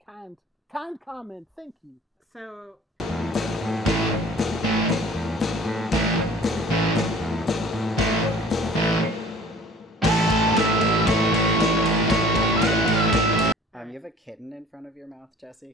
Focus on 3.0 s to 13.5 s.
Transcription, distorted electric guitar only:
3.86 4.07 A2 medium
3.86 4.07 E3 medium
3.86 4.07 A3 loud
4.64 4.84 A2 medium
4.64 4.85 E3 medium
4.64 4.85 A3 loud
5.92 6.13 A2 medium
5.92 6.13 E3 medium
5.92 6.14 A3 loud
6.70 6.91 A2 loud
6.70 6.91 E3 loud
6.70 6.91 A3 loud
7.98 8.19 A2 medium
7.98 8.19 E3 medium
7.98 8.19 A3 loud
8.75 8.96 A2 medium
8.75 8.97 E3 medium
8.75 8.97 A3 loud
10.03 10.54 A2 medium
10.03 10.31 E3 loud
10.03 10.27 A3 medium
10.28 10.56 E3 medium
10.28 10.58 A3 medium
10.55 10.83 A2 medium
10.55 10.81 E3 medium
10.55 10.80 A3 medium
10.80 11.05 A2 medium
10.80 11.06 E3 medium
10.80 11.09 A3 medium
11.06 11.56 A2 medium
11.06 11.34 E3 medium
11.06 11.32 A3 medium
11.32 11.57 E3 medium
11.32 11.60 A3 medium
11.57 12.06 A2 medium
11.57 11.84 E3 loud
11.57 11.82 A3 medium
11.82 12.09 E3 medium
11.82 12.11 A3 medium
12.07 12.58 A2 loud
12.07 12.35 E3 medium
12.07 12.33 A3 loud
12.33 12.60 E3 medium
12.33 12.63 A3 medium
12.59 12.87 A2 medium
12.59 12.86 E3 medium
12.59 12.84 A3 medium
12.86 13.10 A2 medium
12.86 13.12 E3 medium
12.86 13.13 A3 loud
13.11 13.52 A2 medium
13.11 13.38 E3 medium
13.11 13.35 A3 medium
13.36 13.52 E3 medium
13.36 13.52 A3 medium

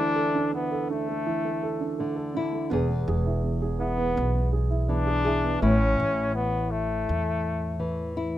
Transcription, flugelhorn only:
0.00 0.53 D4 loud
0.54 0.87 B3 medium
0.91 2.32 A3 medium
3.80 4.49 B3 loud
4.90 5.59 D4 loud
5.62 6.31 C#4 loud
6.34 6.72 B3 loud
6.71 8.17 A3 medium

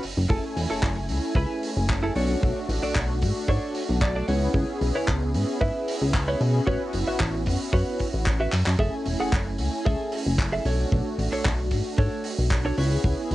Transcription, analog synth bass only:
0.03 0.15 F#1 soft
0.17 0.27 F#1 loud
0.30 0.40 F#1 loud
0.56 0.67 E1 medium
0.71 0.81 F#1 soft
0.83 1.11 F#1 medium
1.10 1.20 C#2 medium
1.35 1.46 C#2 medium
1.77 2.11 F#1 medium
2.16 2.36 B1 medium
2.43 2.53 B1 medium
2.69 2.79 A1 medium
2.95 3.24 B1 medium
3.22 3.32 G#2 medium
3.48 3.59 G#2 medium
3.89 4.23 B1 loud
4.28 4.48 C#2 medium
4.54 4.65 C#2 loud
4.81 4.92 B1 medium
5.08 5.36 C#2 medium
5.35 5.45 G#2 medium
5.61 5.71 G#2 medium
6.02 6.35 C#2 loud
6.41 6.60 B2 medium
6.67 6.78 A1 medium
6.94 7.04 F#1 medium
7.20 7.48 A1 medium
7.47 7.57 F#2 medium
7.73 7.83 F#2 medium
8.14 8.48 A1 loud
8.53 8.63 F#2 medium
8.67 8.76 F#2 medium
8.79 8.90 F#1 loud
9.06 9.16 E1 medium
9.20 9.30 F#1 soft
9.33 9.60 F#1 medium
9.59 9.69 C#2 medium
9.86 9.96 C#2 medium
10.26 10.60 F#1 loud
10.65 10.85 B1 medium
10.92 11.02 B1 loud
11.18 11.29 A1 medium
11.45 11.73 B1 medium
11.71 11.82 G#2 medium
11.98 12.08 G#2 medium
12.39 12.72 B1 loud
12.78 12.98 C#2 medium
13.04 13.15 C#2 medium
13.31 13.34 B1 medium

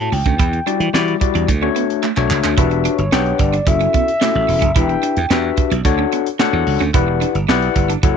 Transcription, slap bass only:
0.12 0.22 C#2 medium
0.26 0.35 D2 medium
0.39 0.59 E2 medium
0.80 0.90 E3 loud
0.94 1.13 E3 loud
1.35 1.45 E2 medium
1.49 1.68 D2 loud
2.17 2.27 B1 medium
2.30 2.40 C#2 medium
2.44 2.54 D2 medium
2.58 2.87 E1 loud
2.98 3.08 G1 loud
3.12 3.32 B1 loud
3.39 3.59 G1 medium
3.67 3.86 F#1 loud
4.35 4.45 A1 medium
4.49 4.58 E1 loud
4.62 4.72 F#1 medium
4.76 4.95 E1 medium
5.17 5.27 E2 medium
5.30 5.50 E2 loud
5.71 5.81 B1 medium
5.85 6.04 D2 loud
6.53 6.63 E2 medium
6.67 6.76 C#2 medium
6.80 6.90 D2 medium
6.94 7.23 E1 medium
7.35 7.45 G1 loud
7.48 7.68 B1 loud
7.76 7.95 G1 medium
8.03 8.16 F#1 loud

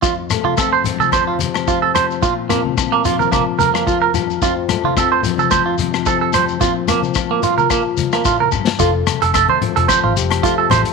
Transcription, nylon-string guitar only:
0.02 2.22 F2 medium
0.02 muted nylon-string guitar stroke medium
0.32 2.20 A3 medium
0.58 1.95 C4 medium
0.86 3.04 F3 medium
1.40 2.19 C3 medium
1.69 2.22 C5 medium
1.96 2.52 C4 medium
2.22 3.59 A#2 medium
2.22 2.79 F4 medium
2.52 4.42 C4 medium
2.79 muted nylon-string guitar stroke medium
3.05 5.24 F3 medium
3.60 4.40 F2 medium
3.88 4.14 F4 medium
4.15 6.07 F4 medium
4.41 6.61 F2 medium
4.41 4.97 C4 medium
4.69 6.58 A3 medium
4.97 6.35 C4 medium
5.25 6.61 F3 medium
5.79 6.58 C3 medium
6.07 6.63 C5 medium
6.35 6.61 C4 soft
6.61 7.98 A#2 medium
6.61 7.42 F3 medium
6.61 6.88 C4 medium
6.61 7.15 F4 medium
6.89 8.77 C4 soft
7.16 8.79 F4 medium
7.43 8.77 F3 medium
7.98 8.24 F2 soft
8.24 8.51 A2 medium
8.52 8.79 G2 medium
8.79 10.93 F2 medium
8.79 9.61 A4 medium
9.35 10.43 A3 medium
9.62 10.93 F3 medium
9.62 10.17 C5 medium
9.89 10.93 C4 medium
10.16 10.93 C3 medium
10.16 10.93 G4 medium
10.45 10.93 A3 medium

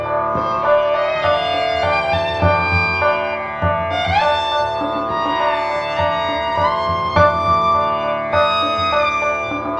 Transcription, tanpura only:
0.00 1.70 D2 medium
0.00 2.28 A2 medium
0.00 0.55 D3 medium
0.55 1.14 D3 medium
1.14 2.86 D3 medium
1.71 4.01 D2 medium
2.28 4.59 A2 medium
2.86 3.45 D3 medium
3.45 5.17 D3 medium
4.02 6.31 D2 medium
4.59 6.88 A2 medium
5.17 5.74 D3 medium
5.74 7.71 D3 medium
6.32 8.87 D2 medium
6.88 7.14 A2 medium
7.14 9.42 A2 medium
7.71 8.29 D3 medium
8.29 9.80 D3 medium
8.87 9.80 D2 medium
9.42 9.80 A2 medium

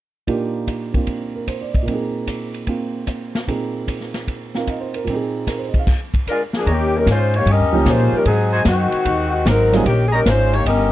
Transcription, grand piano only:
0.27 1.81 A#2 soft
0.27 0.91 A#3 soft
0.27 0.94 D4 soft
0.27 1.88 D#4 soft
0.27 0.95 F4 soft
0.27 1.88 G4 medium
0.93 1.84 A#3 soft
0.93 1.87 C4 soft
0.93 1.88 D4 soft
0.93 1.88 F4 soft
1.35 1.56 A#4 soft
1.48 1.73 C5 soft
1.61 1.82 D5 soft
1.74 1.95 D#5 soft
1.82 3.45 A#2 soft
1.82 2.65 A#3 soft
1.88 2.67 C4 soft
1.88 3.47 D#4 soft
1.94 3.47 G#4 soft
2.66 3.46 A#3 soft
2.66 3.47 C4 soft
2.66 3.48 F4 soft
3.48 5.03 A#2 soft
3.48 5.05 A#3 soft
3.48 4.53 C4 soft
3.48 4.54 D#4 soft
3.48 5.08 G#4 soft
4.55 5.07 C4 soft
4.55 5.08 D#4 soft
4.55 5.08 F4 soft
4.55 4.94 A#4 soft
4.55 4.75 F5 soft
4.68 4.92 D#5 soft
4.80 5.01 C5 soft
4.95 5.15 A#4 soft
5.04 5.85 A#2 soft
5.04 5.87 A#3 soft
5.10 5.88 C4 soft
5.10 5.89 D#4 soft
5.15 5.91 G#4 medium
5.48 5.66 A#4 soft
5.58 5.75 C5 soft
5.69 5.80 D#5 soft
5.79 5.92 F5 soft
7.73 8.23 F3 medium
7.73 8.23 A#3 medium
7.73 8.24 C#4 medium
7.73 8.24 D#4 medium
7.73 8.24 G4 medium
9.72 9.84 G3 medium
9.72 9.84 A#3 medium
9.72 9.84 C#4 medium
9.72 9.84 D#4 medium
9.72 9.85 F4 medium

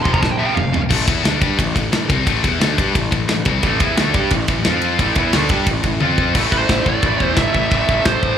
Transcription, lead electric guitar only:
0.03 0.13 C6 loud
0.13 0.21 A#5 medium
0.21 0.30 A5 medium
0.29 0.38 G5 medium
0.38 0.46 E5 medium
0.47 0.55 G5 loud
0.55 0.80 F5 medium
6.52 6.88 C5 loud
6.86 7.34 D5 loud
7.37 7.52 E5 medium
7.53 7.70 E5 loud
7.71 8.06 E5 loud
8.05 8.37 C5 loud

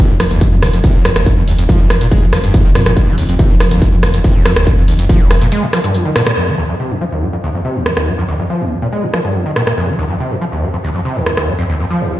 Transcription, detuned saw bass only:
0.10 0.18 F1 medium
0.20 0.29 F1 loud
0.31 0.39 F1 loud
0.52 0.61 F2 medium
0.63 0.71 F1 loud
0.73 0.82 F1 medium
0.95 1.03 F1 medium
1.05 1.14 F2 loud
1.16 1.25 F1 medium
1.37 1.46 F1 medium
1.48 1.57 F1 loud
1.59 1.67 F1 medium
1.80 1.88 F1 medium
1.90 1.99 F1 loud
2.01 2.10 F1 medium
2.22 2.31 F2 medium
2.33 2.42 F1 loud
2.44 2.52 F1 medium
2.65 2.73 F1 medium
2.75 2.84 F2 loud
2.86 2.95 F1 medium
3.08 3.16 F1 medium
3.18 3.27 F1 loud
3.29 3.37 F1 medium
3.50 3.59 F1 medium
3.61 3.69 F1 loud
3.71 3.80 F1 medium
3.93 4.01 F2 medium
4.03 4.12 F1 loud
4.14 4.22 F1 medium
4.35 4.44 F1 medium
4.46 4.54 F2 loud
4.56 4.65 F1 medium
4.78 4.86 F1 medium
4.88 4.97 F1 loud
4.99 5.08 F1 medium
5.20 5.29 F1 medium
5.31 5.40 F1 loud
5.42 5.50 F1 medium

